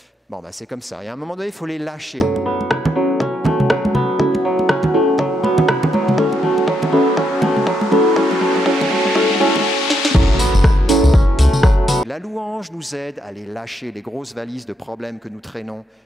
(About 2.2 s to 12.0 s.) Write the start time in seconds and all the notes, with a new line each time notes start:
Already playing: A3 B3 C#4 E4
2.21 F#3 C#4 E4 F#4 A4 C#5 F#5, kick, mid tom, riser, high conga
2.36 muted conga
2.46 B3
2.61 muted conga
2.70 E4, kick, cross-stick, mid tom
2.85 muted conga, low conga
2.96 F#3 C#4 E4 F#4 A4
3.20 C#4, kick, mid tom, muted conga
3.44 A3, muted conga, high conga, low conga
3.60 mid tom, high conga
3.70 F#3, kick, cross-stick, muted conga
3.85 high conga
3.95 B3, mid tom, muted conga, high conga
4.19 C#4 E4 F#4 A4, kick, mid tom, high conga
4.35 muted conga
4.45 F#3
4.59 muted conga
4.69 C#4, kick, cross-stick, mid tom
4.83 muted conga, low conga
4.94 A3 C#4 E4 F#4 A4
5.18 F#3, kick, mid tom, muted conga
5.43 B3, muted conga, high conga
5.58 low conga
5.69 E4, kick, cross-stick, mid tom, muted conga
5.83 low conga
5.93 F#3, muted conga, high conga
6.08 mid tom, high conga
6.18 C#4 E4 F#4 A4, kick, mid tom, high conga
6.33 muted conga
6.43 A3, mid tom
6.58 muted conga
6.68 F#3, kick, mid tom
6.82 muted conga, low conga
6.92 B3 C#4 E4 F#4 A4, mid tom
7.17 C#4 E4 F#4 A4, kick, mid tom, muted conga
7.42 A3, mid tom, muted conga, high conga, low conga
7.56 mid tom, high conga
7.67 F#3, kick, mid tom, muted conga
7.81 high conga
7.91 B3 C#4 E4 F#4 A4, mid tom, muted conga, high conga
8.16 C#4 E4 F#4 A4, kick, mid tom, high conga
8.31 mid tom, muted conga
8.41 A3, mid tom
8.56 mid tom, muted conga
8.66 C#4 E4 F#4 A4, kick, mid tom
8.81 mid tom, muted conga, low conga
8.91 A3, mid tom, high conga
9.05 mid tom
9.15 C#4 E4 F#4 A4, kick, mid tom, muted conga
9.23 mid tom
9.30 mid tom
9.35 mid tom
9.40 C#4 E4 F#4 A4, mid tom, muted conga, high conga
9.48 mid tom
9.55 mid tom, low conga
9.60 mid tom
9.90 snare
10.05 snare
10.15 F#1 F#3 C#4 E4 F#4 A4 E5 A5, kick, tambourine, crash, impact
10.39 B3, open hi-hat, tambourine
10.54 F#1, tambourine
10.64 E4, kick, cross-stick, tambourine
10.89 F#3 C#4 E4 F#4 A4, open hi-hat, tambourine
11.04 C#2, tambourine
11.14 F#1 C#4, kick, tambourine
11.39 C#2 A3, open hi-hat, tambourine
11.53 mid tom, tambourine
11.63 F#3, kick, cross-stick, tambourine
11.88 B3, open hi-hat, mid tom, tambourine